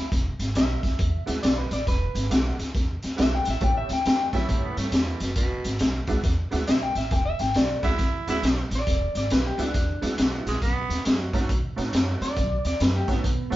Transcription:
0.12 upright bass E1, kick, snare, closed hi-hat
0.39 upright bass G#1, snare, closed hi-hat
0.55 upright bass B1, clean electric guitar E5, snare, closed hi-hat
0.83 upright bass C#2, kick, snare, closed hi-hat
0.99 upright bass E2, kick, closed hi-hat
1.26 upright bass D2, honky-tonk piano G#3 B3 D4 E4 F#4, snare, closed hi-hat
1.43 upright bass B1, clean electric guitar D5, snare, closed hi-hat
1.58 clean electric guitar B4
1.71 upright bass A1, clean electric guitar D5, snare, closed hi-hat
1.87 upright bass E1, clean electric guitar B4, kick, snare, closed hi-hat
2.15 upright bass G#1, snare, closed hi-hat
2.30 upright bass B1, honky-tonk piano G#3 B3 D4 E4 F#4, snare, closed hi-hat
2.59 upright bass C#2, snare, closed hi-hat
2.75 upright bass E2, kick, snare, closed hi-hat
3.03 upright bass D2, snare, closed hi-hat
3.16 upright bass B1, honky-tonk piano G#3 B3 D4 E4 F#4, clean electric guitar E5, snare, closed hi-hat
3.35 clean electric guitar G5
3.45 upright bass A1, snare, closed hi-hat
3.50 clean electric guitar E5
3.60 upright bass A1, honky-tonk piano A3 B3 C#4 E4 G4, clean electric guitar G5, kick, closed hi-hat
3.77 clean electric guitar E5
3.89 upright bass C#2, clean electric guitar G5, snare, closed hi-hat
4.05 upright bass E2, clean electric guitar G5, snare, closed hi-hat
4.33 upright bass F#2, honky-tonk piano A3 B3 C#4 E4 G4, tenor saxophone E4, kick, snare, closed hi-hat
4.49 upright bass A2, kick, closed hi-hat
4.64 tenor saxophone B3
4.77 upright bass G2, tenor saxophone A3, snare, closed hi-hat
4.92 upright bass E2, tenor saxophone G3, snare, closed hi-hat
5.07 tenor saxophone E3
5.20 upright bass F#1, tenor saxophone B2, snare, closed hi-hat
5.36 upright bass E1, tenor saxophone B2, kick, snare, closed hi-hat
5.64 upright bass G#1, snare, closed hi-hat
5.79 upright bass B1, snare, closed hi-hat
6.07 upright bass C#2, honky-tonk piano G#3 B3 D4 E4 F#4, kick, snare, closed hi-hat
6.24 upright bass E2, kick, snare, closed hi-hat
6.51 upright bass D2, honky-tonk piano G#3 B3 D4 E4 F#4, snare, closed hi-hat
6.67 upright bass B1, clean electric guitar E5, snare, closed hi-hat
6.83 clean electric guitar G5
6.95 upright bass A1, clean electric guitar E5, snare, closed hi-hat
7.11 upright bass E1, clean electric guitar G5, kick, snare, closed hi-hat
7.25 clean electric guitar E5
7.39 upright bass G#1, clean electric guitar G5, snare, closed hi-hat
7.54 upright bass B1, clean electric guitar D5, snare, closed hi-hat
7.82 upright bass C#2, honky-tonk piano G#3 B3 D4 E4 F#4, tenor saxophone E4, kick, snare, closed hi-hat
7.99 upright bass E2, kick, snare, closed hi-hat
8.27 upright bass D2, honky-tonk piano G#3 B3 D4 E4 F#4, tenor saxophone E4, snare, closed hi-hat
8.42 upright bass B1, snare, closed hi-hat
8.70 upright bass A1, snare, closed hi-hat
8.75 clean electric guitar D5
8.87 upright bass E1, kick, snare, closed hi-hat
9.15 upright bass G#1, clean electric guitar D5, snare, closed hi-hat
9.30 upright bass B1, clean electric guitar B4, snare, closed hi-hat
9.47 clean electric guitar G4
9.58 upright bass C#2, honky-tonk piano G#3 B3 D4 E4 F#4, clean electric guitar D4, snare, closed hi-hat
9.74 upright bass E2, kick, snare, closed hi-hat
10.01 upright bass D2, honky-tonk piano G#3 B3 D4 E4 F#4, snare, closed hi-hat
10.18 upright bass B1, snare, closed hi-hat
10.46 upright bass A#1, tenor saxophone G#3, snare, closed hi-hat
10.62 upright bass B1, tenor saxophone B3, kick, snare, closed hi-hat
10.89 upright bass D#2, snare, closed hi-hat
11.05 upright bass F#2, tenor saxophone G#3, snare, closed hi-hat
11.20 tenor saxophone F#3
11.33 upright bass G#2, tenor saxophone F#3, honky-tonk piano A3 B3 C#4 D#4 F#4, kick, snare, closed hi-hat
11.49 upright bass B2, kick, closed hi-hat
11.76 upright bass A2, honky-tonk piano A3 B3 C#4 D#4 F#4, snare, closed hi-hat
11.93 upright bass F#2, snare, closed hi-hat
12.21 upright bass E2, clean electric guitar D5, snare, closed hi-hat
12.36 upright bass B1, kick, snare, closed hi-hat
12.65 upright bass D#2, clean electric guitar D5, snare, closed hi-hat
12.80 upright bass F#2, clean electric guitar B4, snare, closed hi-hat
12.96 clean electric guitar G4
13.07 upright bass G#2, honky-tonk piano A3 B3 C#4 D#4 F#4, clean electric guitar B3, kick, snare, closed hi-hat
13.24 upright bass B2, kick, closed hi-hat
13.50 upright bass A2, honky-tonk piano A3 B3 C#4 D#4 F#4, closed hi-hat

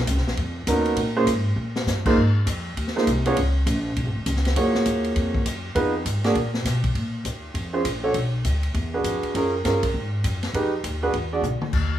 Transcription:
0.07 upright bass C#2, kick, hi-hat pedal, ride
0.17 upright bass B1, snare
0.27 upright bass A#1, snare
0.37 upright bass F2, kick, ride
0.67 upright bass D#2, grand piano B3 C#4 D#4 F#4 A#4, kick, hi-hat pedal, ride
0.85 ride
0.96 upright bass A#2, kick, ride
1.16 grand piano A#3 C#4 F4 G#4 C5
1.27 upright bass G#2, kick, hi-hat pedal, ride
1.56 upright bass A#2
1.76 snare
1.86 upright bass G2, snare, hi-hat pedal
2.06 grand piano A#3 D#4 F4 G#4 C5, kick, crash
2.17 upright bass G#2
2.46 upright bass F2, kick, hi-hat pedal, ride
2.77 upright bass D#2, kick, ride
2.87 snare
2.96 grand piano A#3 D#4 F4 G#4 C5, snare
3.07 upright bass C2, kick, hi-hat pedal, ride
3.25 grand piano B3 D4 F4 G#4 C#5, ride
3.37 upright bass C#2, kick, ride
3.66 upright bass A#1, kick, hi-hat pedal, ride
3.96 upright bass B1, kick, ride
4.06 upright bass G#1
4.15 upright bass F1
4.26 upright bass C#2, kick, hi-hat pedal, ride
4.36 snare
4.45 snare, ride
4.56 upright bass F#2, grand piano A#3 F4 F#4 G#4 C#5, kick, ride
4.74 muted upright bass stroke, snare
4.85 upright bass D#2, kick, hi-hat pedal, ride
5.04 ride
5.16 upright bass F2, kick, ride
5.34 kick
5.46 upright bass F#2, kick, hi-hat pedal, ride
5.75 upright bass F2, grand piano B3 D#4 F4 G#4 B4, kick, ride
6.05 upright bass G#2, kick, hi-hat pedal, ride
6.24 grand piano A#3 D4 F#4 G#4 D5, snare, ride
6.35 upright bass A#2, kick, ride
6.54 snare
6.65 upright bass B2, kick, snare, hi-hat pedal, ride
6.84 kick, ride
6.95 upright bass A#2, kick, ride
7.25 upright bass D#2, kick, hi-hat pedal, ride
7.54 upright bass F2, kick, ride
7.73 grand piano C#4 F4 G#4 C5
7.84 upright bass A#1, kick, hi-hat pedal, ride
8.03 grand piano D4 F#4 A4 C#5
8.14 upright bass B1, kick, ride
8.45 upright bass D2, kick, hi-hat pedal, ride
8.63 ride
8.74 upright bass E2, kick, ride
8.93 grand piano D4 F#4 G#4 B4
9.04 upright bass F2, kick, hi-hat pedal, ride
9.22 muted upright bass stroke, ride
9.34 upright bass F#2, grand piano C#4 F4 G#4 A#4, kick, ride
9.64 upright bass G2, grand piano C#4 F4 G#4 A#4, kick, snare, hi-hat pedal, ride
9.83 kick, ride
9.94 upright bass G#2, kick
10.24 upright bass F#2, kick, hi-hat pedal, ride
10.43 snare, ride
10.53 upright bass F2, grand piano D#4 G4 G#4 B4, kick, ride
10.84 upright bass D#2, kick, hi-hat pedal, ride
11.02 grand piano D4 F#4 G#4 B4
11.13 upright bass E2, kick, ride
11.33 grand piano D4 F#4 G#4 D5
11.41 upright bass B1, hi-hat pedal, mid tom
11.60 muted upright bass stroke, mid tom
11.73 upright bass D#2, kick, crash

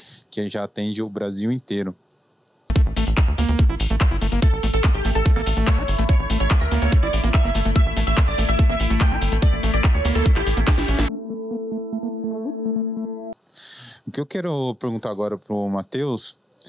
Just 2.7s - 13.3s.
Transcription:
2.76 acid bass A3, kick, closed hi-hat, cabasa
2.86 analog synth bass A1
2.96 analog synth bass A1, acid bass A3, open hi-hat, cabasa
3.07 analog synth bass A1, closed hi-hat, cabasa
3.17 kick, clap, closed hi-hat, cabasa
3.28 analog synth bass D2
3.38 analog synth bass D2, acid bass A#3, open hi-hat, cabasa
3.49 analog synth bass D2, closed hi-hat, cabasa
3.58 acid bass A3, kick, closed hi-hat, cabasa
3.69 analog synth bass A1, acid bass E4
3.79 analog synth bass A1, open hi-hat, cabasa
3.90 analog synth bass A1, acid bass A3, closed hi-hat, cabasa
4.00 kick, clap, closed hi-hat, cabasa
4.11 analog synth bass G1, acid bass E4
4.21 analog synth bass G1, acid bass A3, open hi-hat, cabasa
4.32 analog synth bass G1, acid bass A#3, closed hi-hat, cabasa
4.42 acid bass A3, synth drone A3 E4, supersaw synth A4, kick, closed hi-hat, cabasa
4.53 analog synth bass A1
4.63 analog synth bass A1, acid bass A3, open hi-hat, cabasa
4.73 analog synth bass A1, supersaw synth A4, closed hi-hat, cabasa
4.84 acid bass A#3, kick, clap, closed hi-hat, cabasa
4.94 analog synth bass A1, supersaw synth G4
5.04 analog synth bass A1, acid bass A3, open hi-hat, cabasa
5.15 analog synth bass A1, supersaw synth A4, closed hi-hat, cabasa
5.26 acid bass A3, kick, closed hi-hat, cabasa
5.36 analog synth bass A1, acid bass A#3, supersaw synth A4
5.46 analog synth bass A1, open hi-hat, cabasa
5.57 analog synth bass A1, acid bass A3, closed hi-hat, cabasa
5.67 supersaw synth C#5, kick, clap, closed hi-hat, cabasa
5.78 analog synth bass A1, acid bass E4
5.88 analog synth bass G1, open hi-hat, cabasa
5.98 analog synth bass A1, acid bass A3, closed hi-hat, cabasa
6.09 acid bass A3, supersaw synth C#5, kick, closed hi-hat, cabasa
6.19 analog synth bass A1
6.30 analog synth bass A1, acid bass A3, open hi-hat, cabasa
6.40 analog synth bass A1, supersaw synth C#5, closed hi-hat, cabasa
6.51 kick, clap, closed hi-hat, cabasa
6.61 analog synth bass D2, supersaw synth A#4
6.71 analog synth bass D2, acid bass A#3, open hi-hat, cabasa
6.82 analog synth bass D2, supersaw synth C#5, closed hi-hat, cabasa
6.92 acid bass A3, kick, closed hi-hat, cabasa
7.03 analog synth bass A1, acid bass E4, supersaw synth D5
7.13 analog synth bass A1, open hi-hat, cabasa
7.24 analog synth bass A1, acid bass A#3, closed hi-hat, cabasa
7.34 supersaw synth E5, kick, clap, closed hi-hat, cabasa
7.44 analog synth bass G1, acid bass A#3
7.55 analog synth bass G1, acid bass A3, open hi-hat, cabasa
7.65 analog synth bass G1, acid bass A3, closed hi-hat, cabasa
7.76 acid bass A3, supersaw synth E5, kick, closed hi-hat, cabasa
7.86 analog synth bass A1
7.96 analog synth bass A1, acid bass A3, open hi-hat, cabasa
8.06 analog synth bass A1, supersaw synth E5, closed hi-hat, cabasa
8.17 acid bass A#3, kick, clap, closed hi-hat, cabasa
8.28 analog synth bass A1, supersaw synth D5
8.38 analog synth bass A1, acid bass A3, open hi-hat, cabasa
8.48 analog synth bass A1, supersaw synth E5, closed hi-hat, cabasa
8.59 acid bass A3, kick, closed hi-hat, cabasa
8.69 analog synth bass A1, acid bass A#3, supersaw synth E5
8.80 analog synth bass A1, open hi-hat, cabasa
8.90 analog synth bass A1, acid bass A3, closed hi-hat, cabasa
9.00 supersaw synth G5, kick, clap, closed hi-hat, cabasa
9.11 analog synth bass A1, acid bass E4
9.21 analog synth bass G1, open hi-hat, cabasa
9.32 analog synth bass A1, acid bass A3, closed hi-hat, cabasa
9.42 acid bass A3, supersaw synth D5, kick, closed hi-hat, cabasa
9.53 analog synth bass A1
9.63 analog synth bass A1, acid bass A3, open hi-hat, cabasa
9.74 analog synth bass A1, supersaw synth D5, closed hi-hat, cabasa
9.84 kick, clap, closed hi-hat, cabasa
9.94 analog synth bass D2, supersaw synth C#5
10.05 analog synth bass D2, acid bass A#3, open hi-hat, cabasa
10.15 analog synth bass D2, supersaw synth A4, closed hi-hat, cabasa
10.25 acid bass A3, kick, closed hi-hat, cabasa
10.36 analog synth bass A1, acid bass E4, supersaw synth G4, clap
10.47 analog synth bass A1, open hi-hat, cabasa
10.57 analog synth bass A1, acid bass A#3, closed hi-hat, cabasa
10.67 supersaw synth G4, kick, snare, clap, closed hi-hat, cabasa
10.78 analog synth bass A1, acid bass E4, snare
10.88 analog synth bass A1, acid bass C#4, open hi-hat, cabasa
10.98 analog synth bass A1, acid bass A3, snare, closed hi-hat, cabasa
11.09 acid bass A3, synth drone A3 E4
11.30 acid bass A3
11.51 acid bass A#3
11.71 acid bass A3
11.92 acid bass A3
12.03 acid bass A#3
12.24 acid bass A3
12.44 acid bass E4
12.65 acid bass A3
12.76 acid bass A3
12.96 acid bass A3

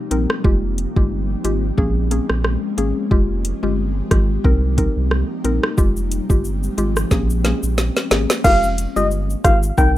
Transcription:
0.11 sub bass A#1, synth pluck C4 D#4 A#4, closed hi-hat
0.30 cross-stick
0.44 sub bass F1, synth pluck G#3 F4 G4, kick
0.78 closed hi-hat
0.96 sub bass G1, synth pluck G#3 F4 G4, kick
1.44 sub bass G#1, synth pluck G#3 F4 G4, closed hi-hat
1.78 sub bass A#1, synth pluck A#3 C#4 G#4, kick
2.11 synth pluck A#3 C#4 G#4, closed hi-hat
2.30 sub bass A#1, cross-stick
2.44 cross-stick
2.78 sub bass G#1, synth pluck A#3 C#4 G#4, closed hi-hat
3.11 sub bass F1, synth pluck G#3 F4 G4, kick
3.45 closed hi-hat
3.63 sub bass G1, synth pluck G#3 F4 G4
4.11 sub bass G#1, synth pluck G#3 F4 G4, kick, cross-stick, closed hi-hat
4.44 sub bass C2, synth pluck C4 D#4 A#4, kick
4.78 synth pluck C4 D#4 A#4, kick, closed hi-hat
4.97 sub bass C2
5.11 cross-stick
5.44 sub bass A#1, synth pluck C4 D#4 A#4, closed hi-hat
5.63 cross-stick
5.78 sub bass F1, synth pluck G#3 F4 G4, kick, shaker
5.97 shaker
6.12 closed hi-hat, shaker
6.30 sub bass G1, synth pluck G#3 F4 G4, kick, shaker
6.45 shaker
6.63 shaker
6.78 sub bass G#1, synth pluck G#3 F4 G4, closed hi-hat, shaker
6.96 cross-stick, shaker
7.11 sub bass A#1, synth pluck A#3 C#4 G#4, kick, snare, shaker
7.30 shaker
7.44 synth pluck A#3 C#4 G#4, snare, closed hi-hat, shaker
7.63 sub bass A#1, shaker
7.78 snare, shaker
7.97 snare, shaker
8.11 sub bass G#1, synth pluck A#3 C#4 G#4, snare, closed hi-hat, shaker
8.30 snare, shaker
8.44 sub bass F1, synth pluck G#3 F4 G4, soft synth lead F5, kick, crash, high bongo, shaker
8.63 shaker
8.78 closed hi-hat, shaker
8.96 sub bass G1, synth pluck G#3 F4 G4, soft synth lead D#5, shaker
9.11 shaker
9.30 shaker
9.44 sub bass G#1, synth pluck G#3 F4 G4, soft synth lead F5, kick, cross-stick, closed hi-hat, high bongo, shaker
9.63 shaker
9.78 sub bass C2, synth pluck C4 D#4 A#4, soft synth lead G5, kick, high bongo, shaker

